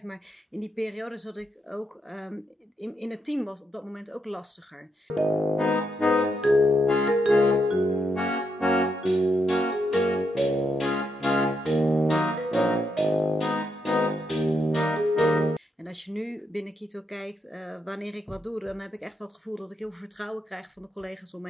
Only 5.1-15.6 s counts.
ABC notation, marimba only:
X:1
M:3/4
L:1/8
Q:"Swing" 1/4=138
K:F#
V:1 name="Marimba"
d3 z3 | G3 A G2 | F4 z2 | F3 G A2 |
c3 z3 | A3 B c2 | d3 z3 | =G3 ^G A2 |]